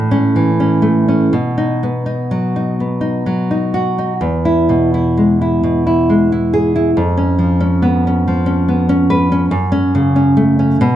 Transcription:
Already playing: A2
0.11 C#4
0.36 E3
0.60 C#4
0.82 A3
1.08 C#4
1.33 B2
1.58 D#4
1.83 B3
2.06 D#4
2.31 F#3
2.56 D#4
2.80 B3
3.01 D#4
3.26 F#3
3.51 D#4
3.74 F#4
3.98 D#4
4.21 E2
4.45 E4
4.69 B2
4.94 E4
5.17 G#3
5.42 E4
5.63 B2
5.87 E4
6.09 G#3
6.32 E4
6.54 G#4
6.76 E4
6.97 F2
7.17 C#4
7.39 F3
7.60 C#4
7.82 B3
8.07 C#4
8.28 F3
8.46 C#4
8.68 B3
8.89 C#4
9.10 B4
9.32 C#4
9.51 F#2
9.72 C#4
9.95 C#3
10.16 C#4
10.37 A3
10.59 C#4
10.81 B2

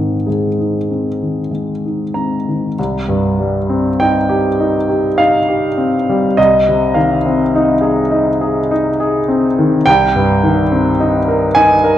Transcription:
Already playing: G#2 D#3 C4 D#4 A#4
0.26 G#3 G#4
0.59 D#4
0.91 C4
1.22 D#3
1.51 G#3
1.85 D#4
2.14 C4 A#5
2.48 D#3
2.79 C2
3.09 G2
3.40 G3
3.69 C4
4.00 D#4 G5
4.29 G4
4.60 D#4
4.89 G4
5.18 D#4 F5
5.48 G4
5.77 C4
6.09 G3
6.37 C2 D#5
6.69 C3
6.94 D#3 F5
7.26 C4
7.55 D#4
7.81 G#4
8.11 D#4
8.41 G#4
8.71 D#4
9.00 G#4
9.28 C4
9.59 D#3
9.86 C2 G5
10.16 G2
10.43 D#3
10.72 C4
11.00 D#4
11.28 A#4
11.55 D#4 G#5
11.84 A#4

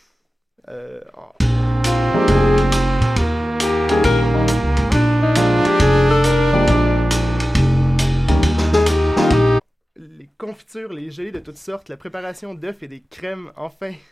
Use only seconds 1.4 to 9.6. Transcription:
1.40 A#1 C4, kick, ride
1.84 F4, hi-hat pedal, ride
2.13 F3 G#3 A#3 D4 G4 G#4, muted upright bass stroke
2.28 F1 G#4, kick, ride
2.58 ride
2.72 hi-hat pedal, ride
3.01 A#2, ride
3.16 D#2 A#3, kick, ride
3.60 G4, hi-hat pedal, ride
3.89 D#3 G3 A#3 C#4 G4 G#4, ride
4.04 A#1 A#4, kick, ride
4.33 D#3 G3 A#3 C#4 D#4
4.48 hi-hat pedal, ride
4.63 C#2
4.77 G#1, ride
4.91 A#1 D4, kick, ride
5.22 D#4
5.35 F3 G#3 A#3 D4 F4 G#4, hi-hat pedal, ride
5.65 G4, muted upright bass stroke, ride
5.80 F1 G#4, kick, ride
6.10 A4
6.24 A#4, hi-hat pedal, ride
6.53 F3 G#3 A#3 D4 G4 D5
6.67 A#1 F3 G#3 A#3 D4 G#4, kick, ride
7.11 hi-hat pedal, ride
7.40 ride
7.55 F1, kick, ride
7.99 hi-hat pedal, ride
8.28 D2 D#3 G3 A#3 C#4 G4, ride
8.43 D#2 D#4, kick, ride
8.57 snare
8.72 G#4, snare
8.86 G4, hi-hat pedal, ride
9.16 D#3 G3 A#3 C#4 F4 G4, muted upright bass stroke, snare
9.30 A#1 G4, kick, ride

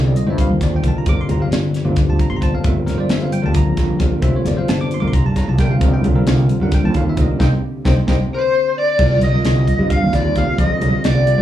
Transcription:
Already playing: C2 D3 G3 A#3 C4 F4 A4 D#5
0.04 D5, muted conga
0.16 D#5, closed hi-hat
0.26 G2 D3 G3 C4 F4 C5 E5, high conga, low conga
0.38 F5, kick, closed hi-hat
0.49 D#2 A#4
0.61 D5, kick, snare, closed hi-hat, muted conga
0.76 G5
0.83 D3 G3 C4 F4 A#4, kick, closed hi-hat, high conga
0.88 A5
0.94 A#5, muted fretless electric bass stroke
1.06 G1 D3 F3 G3 A#3 C4 F4 G4 A#4 D6, kick, closed hi-hat, muted conga, low conga
1.21 C6
1.29 G1 A#5, closed hi-hat, high conga, low conga
1.40 D3 G3 C4 F4 G4 F5, muted fretless electric bass stroke
1.51 G1, snare, closed hi-hat
1.63 muted conga, low conga
1.74 snare, closed hi-hat
1.84 G1 D3 G3 C4 F4 G4, high conga, low conga
1.96 kick, snare, closed hi-hat
2.08 D2 A5
2.19 A#5, kick, closed hi-hat, high conga
2.30 G1 C6, high conga
2.36 A#5
2.41 D3 G3 C4 F4 C5 A5, kick, closed hi-hat, low conga
2.54 F5, low conga
2.64 G1 D3 G3 C4 F4 A#4 E5, kick, closed hi-hat, muted conga
2.76 G4
2.86 G1 A#4, snare, closed hi-hat, high conga, low conga
2.98 D3 G3 C4 F4 C5 D5
3.09 G1 E5, snare, closed hi-hat
3.21 F5, muted conga
3.32 G5, closed hi-hat
3.42 D2 D3 G3 C4 D4 F4 A#4 A5, high conga, low conga
3.54 A#5, kick, closed hi-hat
3.66 A#1
3.77 kick, snare, closed hi-hat, muted conga
3.99 D3 G3 C4 F4 A#4, kick, snare, closed hi-hat, high conga, low conga
4.11 muted fretless electric bass stroke
4.22 F1 D3 G3 C4 F4 C5 E5, kick, closed hi-hat, muted conga
4.36 C#5
4.45 G1 D5, snare, closed hi-hat, high conga, low conga
4.56 D3 G3 C4 F4 C5 F5
4.68 G1 A5, snare, closed hi-hat
4.80 D6, muted conga
4.91 C6, closed hi-hat
5.00 G1 D3 G3 C4 F4 A#4 D6, high conga, low conga
5.07 C6
5.13 C2 D3 C4 F4 A#5, kick, closed hi-hat
5.24 G2 A5
5.36 A#5, kick, snare, closed hi-hat, muted conga
5.48 C2 A5
5.58 D3 G3 C4 F4 A#4 G5, kick, snare, closed hi-hat, high conga, low conga
5.71 F5
5.81 C2 D3 G3 C4 F4 A#4 D#5, kick, closed hi-hat, muted conga
5.94 G5
6.04 C2, closed hi-hat, high conga, low conga
6.15 D3 G3 C4 F4 A#4
6.27 C2, snare, closed hi-hat
6.37 muted conga
6.49 closed hi-hat
6.60 G2 D3 G3 C4 F4 A#4 F#5, high conga, low conga
6.72 G4 G5, kick, snare, closed hi-hat
6.84 D#2 A5
6.94 F5, kick, closed hi-hat, muted conga
7.09 E5
7.17 D3 G3 C4 F4 A#4, kick, closed hi-hat, high conga, low conga
7.21 D#5
7.29 G4, muted fretless electric bass stroke
7.39 C2 A#3 C4 D#4 C5 D#5 G5, kick, snare, high conga
7.85 C2 A#3 C4 D#4 C5 D#5 G5, kick, snare, high conga
8.07 C2 A#3 C4 D#4 C5 D#5 G5, kick, snare, high conga
8.33 C5
8.77 D5
8.99 C2 D3 G3 A#3 C4 F4 A#4, kick, crash, muted conga
9.21 C2 D#5, closed hi-hat, high conga
9.34 D3 G3 C4 F4 A#4
9.44 C2, snare, closed hi-hat
9.56 muted conga
9.67 kick, closed hi-hat
9.78 G2 D3 G3 C4 F4 G4, high conga, low conga
9.89 F5, kick, closed hi-hat
10.03 D#2
10.13 D5, kick, snare, closed hi-hat, muted conga
10.35 D3 G3 C4 F4 G4 F5, kick, closed hi-hat, high conga, low conga
10.47 muted fretless electric bass stroke
10.58 A#1 D3 G3 C4 F4 A4 D#5, kick, closed hi-hat, muted conga
10.81 C2, closed hi-hat, high conga, low conga
10.92 D3 G3 C4 F4 G4, muted fretless electric bass stroke
11.04 C2 D5, snare, closed hi-hat
11.15 muted conga
11.27 closed hi-hat
11.38 D3 G3 F4 C5, high conga, low conga

